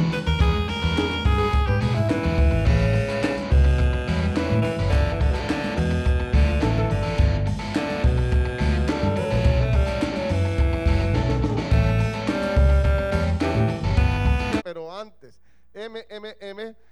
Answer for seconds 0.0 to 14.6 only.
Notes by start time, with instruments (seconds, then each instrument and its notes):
Already playing: overdriven electric guitar B4
0.00 overdriven electric guitar G#3 D4 F#4
0.12 tenor saxophone B4, muted overdriven electric guitar stroke, open hi-hat, low conga
0.27 fingered electric bass D#2, tenor saxophone A#4, muted overdriven electric guitar stroke
0.39 fingered electric bass E2, overdriven electric guitar G#3 D4 F#4 B4, tenor saxophone G#4, kick, closed hi-hat, low conga
0.54 muted overdriven electric guitar stroke
0.68 tenor saxophone A#4, muted overdriven electric guitar stroke, open hi-hat, high conga
0.82 fingered electric bass E2, overdriven electric guitar G#3 D4 F#4 B4, high conga
0.96 overdriven electric guitar G#3 D4 F#4 B4, trombone G#4, snare, clap, closed hi-hat, muted conga
1.11 closed hi-hat, high conga
1.25 fingered electric bass G2, tenor saxophone G#4, muted overdriven electric guitar stroke, kick, open hi-hat
1.38 overdriven electric guitar G#3 D4 F#4 B4, trombone G#4
1.53 kick, closed hi-hat, muted conga
1.66 fingered electric bass G#2, tenor saxophone G4, trombone B4, muted overdriven electric guitar stroke
1.81 fingered electric bass B2, overdriven electric guitar G#3 D4 F#4 B4, tenor saxophone G#4, open hi-hat, high conga
1.94 fingered electric bass G#2, tenor saxophone E4, muted overdriven electric guitar stroke
2.09 tenor saxophone E3, trombone B4, muted overdriven electric guitar stroke, snare, clap, closed hi-hat
2.23 fingered electric bass E2, overdriven electric guitar G#3 D4 F#4 B4, high conga, low conga
2.38 fingered electric bass D2, muted overdriven electric guitar stroke, kick, open hi-hat, low conga
2.51 fingered electric bass G#1, muted overdriven electric guitar stroke
2.65 fingered electric bass A1, tenor saxophone C#3, overdriven electric guitar G3 C#4 E4 B4, kick, crash, muted conga, low conga
2.80 muted conga
2.93 muted overdriven electric guitar stroke, open hi-hat, high conga
3.09 overdriven electric guitar G3 C#4 E4 B4, closed hi-hat
3.22 tenor saxophone C#3, overdriven electric guitar G3 C#4 E4 B4, snare, clap, closed hi-hat, muted conga
3.37 closed hi-hat, high conga
3.50 fingered electric bass C#2, tenor saxophone B2, muted overdriven electric guitar stroke, kick, open hi-hat
3.64 muted overdriven electric guitar stroke
3.78 muted overdriven electric guitar stroke, kick, closed hi-hat, muted conga
3.93 muted overdriven electric guitar stroke, muted fingered electric bass stroke
4.08 fingered electric bass E2, overdriven electric guitar G3 C#4 E4 B4, open hi-hat, high conga
4.21 muted overdriven electric guitar stroke
4.35 tenor saxophone E3, overdriven electric guitar G3 C#4 E4 B4, trombone B4, snare, clap, closed hi-hat
4.49 fingered electric bass A2, trombone B4, high conga, low conga
4.62 tenor saxophone E3, muted overdriven electric guitar stroke, open hi-hat, low conga
4.79 fingered electric bass F#1, overdriven electric guitar G3 C#4 E4 B4
4.90 fingered electric bass G1, tenor saxophone D3, overdriven electric guitar F3 B3 E4 A4, kick, closed hi-hat, low conga
5.12 tenor saxophone E3
5.20 tenor saxophone D3, muted overdriven electric guitar stroke, kick, open hi-hat, high conga
5.31 tenor saxophone B2, overdriven electric guitar F3 E4 A4
5.35 overdriven electric guitar B3, closed hi-hat
5.40 tenor saxophone D3
5.48 tenor saxophone D3, overdriven electric guitar F3 B3 E4 A4, snare, clap, closed hi-hat
5.64 closed hi-hat, high conga
5.76 fingered electric bass E2, tenor saxophone B2, muted overdriven electric guitar stroke, open hi-hat
5.91 muted overdriven electric guitar stroke
6.05 muted overdriven electric guitar stroke, kick, closed hi-hat
6.20 muted overdriven electric guitar stroke, muted fingered electric bass stroke
6.33 fingered electric bass D2, tenor saxophone D3, overdriven electric guitar F3 B3 E4 A4, kick, open hi-hat, high conga
6.47 muted overdriven electric guitar stroke
6.60 fingered electric bass A1, tenor saxophone E3, overdriven electric guitar F3 B3 E4 A4, trombone A4, snare, clap, closed hi-hat
6.78 trombone A4, high conga, low conga
6.90 fingered electric bass G1, tenor saxophone D3, muted overdriven electric guitar stroke, open hi-hat, low conga
7.03 overdriven electric guitar F3 B3 E4 A4
7.17 fingered electric bass G1, overdriven electric guitar F3 B3 E4 A4, kick, closed hi-hat, low conga
7.46 muted overdriven electric guitar stroke, open hi-hat, high conga
7.59 overdriven electric guitar F3 B3 E4 A4
7.74 tenor saxophone D3, overdriven electric guitar F3 B3 E4 A4, snare, clap, closed hi-hat
7.90 closed hi-hat, high conga
8.03 fingered electric bass B1, tenor saxophone B2, muted overdriven electric guitar stroke, kick, open hi-hat
8.18 muted overdriven electric guitar stroke
8.31 muted overdriven electric guitar stroke, kick, closed hi-hat, muted conga
8.45 muted overdriven electric guitar stroke, muted fingered electric bass stroke
8.59 fingered electric bass D2, overdriven electric guitar F3 B3 E4 A4, open hi-hat, high conga
8.74 muted overdriven electric guitar stroke
8.88 overdriven electric guitar F3 B3 E4 A4, tenor saxophone G3, trombone A4, snare, clap, closed hi-hat, muted conga
9.01 fingered electric bass G2, trombone A4, muted conga, high conga, low conga
9.16 tenor saxophone F#3, muted overdriven electric guitar stroke, open hi-hat, low conga
9.31 fingered electric bass A#1, overdriven electric guitar F3 B3 E4 A4
9.45 fingered electric bass B1, overdriven electric guitar F#3 C#4 E4 A4, kick, closed hi-hat, low conga
9.61 tenor saxophone A3
9.73 tenor saxophone G3, muted overdriven electric guitar stroke, kick, open hi-hat, high conga
9.86 overdriven electric guitar F#3 C#4 E4 A4, closed hi-hat
10.01 overdriven electric guitar F#3 C#4 E4 A4, snare, clap, closed hi-hat, muted conga
10.12 tenor saxophone G3, closed hi-hat
10.17 tenor saxophone F#3, muted conga, high conga
10.29 fingered electric bass F#2, tenor saxophone E3, muted overdriven electric guitar stroke, open hi-hat
10.45 muted overdriven electric guitar stroke
10.58 muted overdriven electric guitar stroke, kick, closed hi-hat
10.73 muted fingered electric bass stroke, muted overdriven electric guitar stroke, muted conga
10.86 fingered electric bass F#1, overdriven electric guitar F#3 C#4 E4 A4, kick, open hi-hat, high conga
11.01 muted overdriven electric guitar stroke
11.14 fingered electric bass B1, overdriven electric guitar F#3 C#4 E4 A4, trombone A4, snare, muted conga
11.28 trombone A4, snare, muted conga, high conga, low conga
11.42 fingered electric bass A1, muted overdriven electric guitar stroke, snare, low conga
11.57 overdriven electric guitar F#3 C#4 E4 A4, snare
11.70 fingered electric bass A1, overdriven electric guitar G3 B3 C#4 A4, tenor saxophone A3, kick, closed hi-hat, low conga
11.86 muted conga
11.99 muted overdriven electric guitar stroke, open hi-hat, high conga
12.13 overdriven electric guitar G3 B3 C#4 A4, closed hi-hat
12.27 overdriven electric guitar G3 B3 C#4 A4, tenor saxophone G3, snare, clap, closed hi-hat, muted conga
12.42 closed hi-hat, muted conga, high conga
12.56 fingered electric bass C#2, muted overdriven electric guitar stroke, kick, open hi-hat
12.69 muted overdriven electric guitar stroke
12.84 tenor saxophone G3, muted overdriven electric guitar stroke, kick, closed hi-hat
12.98 muted overdriven electric guitar stroke, muted fingered electric bass stroke
13.12 fingered electric bass E2, overdriven electric guitar G3 B3 C#4 A4, tenor saxophone G3, open hi-hat, high conga
13.28 muted overdriven electric guitar stroke
13.40 tenor saxophone E3, overdriven electric guitar G3 B3 C#4 A4, trombone G4, snare, clap, closed hi-hat
13.55 fingered electric bass A2, trombone G4, high conga, low conga
13.68 muted overdriven electric guitar stroke, open hi-hat, low conga
13.83 fingered electric bass F#1, overdriven electric guitar G3 B3 C#4 A4
13.97 fingered electric bass G1, overdriven electric guitar F3 B3 E4 A4, tenor saxophone B3, kick, closed hi-hat, muted conga, low conga
14.12 muted conga
14.24 muted overdriven electric guitar stroke, kick, open hi-hat, high conga
14.39 overdriven electric guitar F3 B3 E4 A4, closed hi-hat
14.52 overdriven electric guitar F3 B3 E4 A4, tenor saxophone A3, snare, clap, closed hi-hat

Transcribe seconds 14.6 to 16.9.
pero antes, MMM